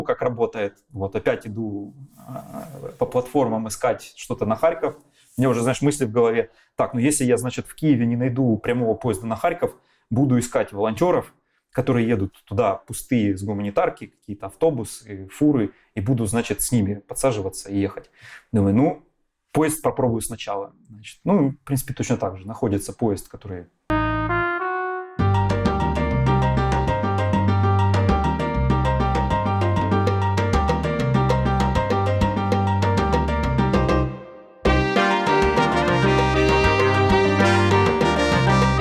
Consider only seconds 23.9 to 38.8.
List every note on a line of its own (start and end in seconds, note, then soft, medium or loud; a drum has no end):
23.90 24.38 A1 medium
23.90 24.25 D#4 medium
24.29 24.57 F4 medium
24.60 25.02 F#4 medium
25.19 25.62 G1 loud
25.19 25.44 G3 medium
25.19 25.44 G4 medium
25.19 25.45 G5 medium
25.19 high conga soft
25.34 high conga soft
25.34 low agogo loud
25.49 25.62 A#3 medium
25.49 25.63 A#4 medium
25.49 25.63 D5 medium
25.49 high conga medium
25.49 low agogo medium
25.65 26.07 D2 loud
25.65 25.90 G3 medium
25.65 25.90 G4 medium
25.65 25.91 G5 medium
25.65 high conga medium
25.80 high conga soft
25.80 low conga medium
25.80 low agogo loud
25.95 26.21 A#3 medium
25.95 26.21 A#4 medium
25.95 26.21 D5 medium
25.95 high conga soft
25.95 low conga medium
25.95 low agogo medium
26.11 26.82 C2 medium
26.11 high conga soft
26.11 low timbale medium
26.26 26.39 G3 medium
26.26 26.39 G4 medium
26.26 26.39 G5 medium
26.26 high conga medium
26.26 low agogo medium
26.42 26.54 C4 medium
26.42 26.54 C5 medium
26.42 26.54 D#5 medium
26.42 high conga soft
26.42 low agogo loud
26.57 26.82 G3 loud
26.57 26.82 G4 medium
26.57 26.82 G5 medium
26.57 high conga soft
26.72 high conga loud
26.72 low agogo medium
26.87 27.30 G2 loud
26.87 27.00 C4 medium
26.87 27.00 C5 medium
26.87 27.00 D#5 medium
26.87 high conga soft
26.87 low agogo loud
27.03 27.15 G3 medium
27.03 27.16 G4 medium
27.03 27.16 G5 medium
27.03 high conga soft
27.18 27.43 C4 medium
27.18 27.43 C5 medium
27.18 27.43 D#5 medium
27.18 high conga soft
27.18 low agogo medium
27.33 28.04 G2 medium
27.33 high conga medium
27.33 low timbale medium
27.33 low agogo loud
27.48 27.60 G3 medium
27.48 27.61 G4 medium
27.48 27.61 G5 medium
27.63 27.88 G3 medium
27.63 27.88 G4 medium
27.63 27.88 G5 medium
27.63 high conga soft
27.79 high conga soft
27.79 low agogo loud
27.93 28.06 A#3 medium
27.93 28.06 A#4 medium
27.93 28.06 D5 medium
27.93 high conga medium
27.93 low agogo medium
28.08 28.52 D2 loud
28.08 28.34 G3 medium
28.08 28.34 G4 medium
28.08 28.34 G5 medium
28.08 high conga medium
28.24 high conga soft
28.24 low conga medium
28.24 low agogo loud
28.39 28.64 A#3 medium
28.39 28.64 A#4 medium
28.39 28.65 D5 medium
28.39 high conga soft
28.39 low conga medium
28.39 low agogo medium
28.54 29.25 C2 medium
28.54 high conga soft
28.70 28.82 G3 medium
28.70 28.82 G4 medium
28.70 28.83 G5 medium
28.70 high conga medium
28.70 low agogo medium
28.85 28.97 C4 medium
28.85 28.98 C5 medium
28.85 28.98 D#5 medium
28.85 high conga soft
28.85 low agogo loud
29.00 29.25 G3 medium
29.00 29.25 G4 medium
29.00 29.25 G5 loud
29.00 high conga soft
29.15 high conga loud
29.15 low agogo medium
29.30 29.73 G2 loud
29.30 29.43 C4 medium
29.30 29.43 C5 medium
29.30 29.43 D#5 medium
29.30 high conga soft
29.30 low agogo loud
29.45 29.58 G3 medium
29.45 29.59 G4 medium
29.45 29.59 G5 medium
29.45 high conga soft
29.61 29.86 C4 medium
29.61 29.86 C5 medium
29.61 29.87 D#5 medium
29.61 high conga soft
29.61 high timbale loud
29.61 low agogo medium
29.76 30.48 G2 medium
29.76 high conga medium
29.76 low agogo medium
29.81 low timbale medium
29.91 30.04 G3 medium
29.91 30.04 G4 medium
29.91 30.04 G5 medium
29.91 high conga medium
29.91 low timbale medium
30.06 30.32 G3 medium
30.06 30.32 G4 medium
30.06 30.32 G5 medium
30.06 cowbell loud
30.22 high conga soft
30.22 low agogo loud
30.37 30.50 A#3 medium
30.37 30.50 A#4 medium
30.37 30.51 D5 medium
30.37 cowbell medium
30.37 high conga medium
30.37 low agogo medium
30.53 30.96 D2 loud
30.53 30.78 G3 medium
30.53 30.79 G4 medium
30.53 30.78 G5 medium
30.53 cowbell medium
30.53 high conga medium
30.68 cowbell loud
30.68 high conga soft
30.68 low conga medium
30.68 low agogo medium
30.83 31.09 A#3 medium
30.83 31.09 A#4 medium
30.83 31.09 D5 medium
30.83 high conga soft
30.83 low conga medium
30.83 low agogo medium
30.99 31.70 C2 medium
30.99 cowbell medium
30.99 high conga soft
30.99 low timbale medium
31.14 31.27 G3 medium
31.14 31.27 G4 medium
31.14 31.27 G5 medium
31.14 high conga medium
31.14 low agogo medium
31.29 31.42 C4 medium
31.29 31.42 C5 medium
31.29 31.42 D#5 medium
31.29 cowbell loud
31.29 low agogo loud
31.45 31.70 G3 medium
31.45 31.70 G4 loud
31.45 31.70 G5 loud
31.45 high conga soft
31.60 cowbell medium
31.60 high conga medium
31.60 low agogo medium
31.75 32.18 G2 loud
31.75 31.88 C4 medium
31.75 31.88 C5 medium
31.75 31.88 D#5 medium
31.75 cowbell medium
31.75 low agogo loud
31.90 32.03 G3 medium
31.90 32.04 G4 medium
31.90 32.04 G5 medium
31.90 cowbell loud
31.90 high conga soft
32.06 32.31 C4 medium
32.06 32.31 C5 medium
32.06 32.32 D#5 medium
32.06 high conga soft
32.06 low agogo medium
32.21 32.92 G2 loud
32.21 cowbell medium
32.21 high conga medium
32.21 low agogo loud
32.36 32.49 G3 medium
32.36 32.49 G4 medium
32.36 32.49 G5 medium
32.52 32.77 G3 medium
32.52 32.77 G4 medium
32.52 32.77 G5 medium
32.52 cowbell loud
32.52 high conga soft
32.67 high conga soft
32.67 low agogo loud
32.82 32.95 A#3 medium
32.82 32.95 A#4 medium
32.82 32.95 D5 medium
32.82 cowbell medium
32.82 high conga loud
32.82 low agogo medium
32.97 33.40 D2 loud
32.97 33.23 G3 medium
32.97 33.23 G4 medium
32.97 33.23 G5 medium
32.97 cowbell medium
32.97 high conga medium
33.12 cowbell loud
33.12 high conga soft
33.12 low conga medium
33.12 low agogo medium
33.28 33.53 A#3 medium
33.28 33.53 A#4 medium
33.28 33.53 D5 medium
33.28 high conga soft
33.28 low agogo medium
33.43 33.71 C2 medium
33.43 cowbell medium
33.43 high conga soft
33.43 low timbale medium
33.58 33.71 G3 medium
33.58 33.71 G4 medium
33.58 33.71 G5 medium
33.58 high conga medium
33.58 low agogo medium
33.73 33.85 C2 loud
33.73 33.83 D#4 loud
33.73 33.83 G4 loud
33.73 33.83 C5 medium
33.73 cowbell loud
33.73 high conga loud
33.73 high timbale loud
33.88 34.00 C2 medium
33.88 33.99 D#4 loud
33.88 33.98 G4 loud
33.88 33.99 C5 loud
33.88 cowbell loud
33.88 high conga loud
33.88 high timbale loud
34.65 34.77 C2 loud
34.65 34.94 C4 medium
34.65 34.75 D#4 loud
34.65 34.94 D#4 medium
34.65 34.75 G4 medium
34.65 34.95 G4 loud
34.65 34.75 C5 loud
34.65 cowbell loud
34.65 high conga loud
34.65 high timbale medium
34.96 35.21 G3 medium
34.96 35.12 G3 loud
34.96 35.26 A#3 medium
34.96 35.26 D4 medium
34.96 35.25 F4 loud
34.96 35.21 G4 medium
34.96 35.21 G5 medium
34.96 cowbell loud
34.96 high conga soft
35.11 high conga soft
35.11 low agogo loud
35.26 35.50 D3 medium
35.26 35.52 A#3 medium
35.26 35.84 A#3 medium
35.26 35.57 D4 medium
35.26 35.56 G4 loud
35.26 35.52 A#4 medium
35.26 35.52 A#5 medium
35.26 cowbell medium
35.26 high conga loud
35.26 low agogo medium
35.42 35.84 D2 loud
35.42 cowbell medium
35.42 high conga medium
35.56 35.69 G3 medium
35.56 36.15 D4 medium
35.56 36.15 F4 medium
35.56 35.70 G4 medium
35.56 35.65 A#4 loud
35.56 35.70 G5 medium
35.56 cowbell loud
35.56 high conga soft
35.56 low conga medium
35.56 low agogo loud
35.71 35.80 F3 medium
35.71 35.97 D4 medium
35.71 35.80 A#4 loud
35.71 35.97 D5 medium
35.71 35.97 D6 medium
35.71 high conga soft
35.71 low conga medium
35.71 low agogo medium
35.81 35.87 C5 medium
35.87 36.58 C2 medium
35.87 35.95 F3 medium
35.87 36.04 A#4 loud
35.87 cowbell medium
35.87 high conga soft
36.02 36.27 G3 medium
36.02 36.33 C4 medium
36.02 36.33 D#4 medium
36.02 36.27 G4 medium
36.02 36.33 G4 loud
36.02 36.28 G5 medium
36.02 36.28 G6 medium
36.02 high conga medium
36.02 low agogo medium
36.18 cowbell loud
36.18 high conga soft
36.18 low agogo loud
36.33 37.06 C4 medium
36.33 36.58 D#4 medium
36.33 37.06 D#4 medium
36.33 37.06 G4 loud
36.33 36.59 D#5 medium
36.33 36.59 D#6 medium
36.33 high conga soft
36.49 36.57 D#3 medium
36.49 cowbell medium
36.49 high conga loud
36.49 low agogo medium
36.64 37.06 G2 loud
36.64 36.72 D#3 medium
36.64 36.76 G4 medium
36.64 36.77 G5 medium
36.64 36.77 G6 medium
36.64 cowbell medium
36.64 high conga soft
36.64 low agogo loud
36.79 37.14 C3 medium
36.79 36.91 C4 medium
36.79 36.91 C5 medium
36.79 36.92 C6 medium
36.79 cowbell loud
36.79 high conga soft
36.94 37.19 G4 medium
36.94 37.19 G5 medium
36.94 37.19 G6 medium
36.94 high conga soft
36.94 low agogo medium
37.09 37.80 G2 loud
37.09 37.39 C4 medium
37.09 37.39 D#4 medium
37.09 37.39 G4 loud
37.09 cowbell medium
37.09 high conga medium
37.09 low agogo loud
37.25 37.37 D4 medium
37.25 37.38 D5 medium
37.25 37.38 D6 medium
37.25 high conga medium
37.39 37.55 G3 loud
37.39 37.65 G3 medium
37.39 37.70 A#3 medium
37.39 37.70 D4 medium
37.39 37.70 F4 loud
37.39 37.65 G4 medium
37.39 37.65 G5 medium
37.39 cowbell loud
37.39 high conga soft
37.55 low agogo loud
37.70 37.95 D3 medium
37.70 37.95 A#3 medium
37.70 38.28 A#3 medium
37.70 38.01 D4 medium
37.70 37.99 G4 loud
37.70 37.96 A#4 medium
37.70 37.96 A#5 medium
37.70 cowbell medium
37.70 high conga loud
37.70 low agogo medium
37.86 38.28 D2 loud
37.86 cowbell medium
37.86 high conga medium
38.01 38.13 G3 medium
38.01 38.16 D4 medium
38.01 38.17 F4 medium
38.01 38.14 G4 medium
38.01 38.16 A#4 loud
38.01 38.14 G5 medium
38.01 cowbell loud
38.01 high conga soft
38.01 low conga medium
38.01 low agogo loud
38.16 38.24 F3 medium
38.16 38.41 D4 medium
38.16 38.60 D4 medium
38.16 38.60 F4 medium
38.16 38.45 A#4 loud
38.16 38.41 D5 medium
38.16 38.42 D6 medium
38.16 high conga soft
38.16 low agogo medium
38.31 38.80 C2 loud
38.31 38.39 F3 medium
38.31 cowbell medium
38.31 high conga soft
38.31 low timbale medium
38.46 38.70 G3 medium
38.46 38.77 C4 medium
38.46 38.78 D#4 medium
38.46 38.72 G4 medium
38.46 38.76 G4 loud
38.46 38.72 G5 medium
38.46 38.72 G6 medium
38.46 high conga medium
38.46 low agogo medium
38.62 cowbell loud
38.62 high conga soft
38.62 low agogo loud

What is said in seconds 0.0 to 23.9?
как работает. Вот опять иду э, по платформам искать что-то на Харьков мне уже, знаешь, мысли в голове, так, ну если я, значит, в Киеве не найду прямого поезда на Харьков, буду искать волонтеров, которые едут туда пустые с гуманитарки, какие-то автобусы, фуры, и буду, значит, с ними подсаживаться и ехать. Думаю, ну, поезд попробую сначала. Значит, ну, в принципе, точно так же. Находится поезд, который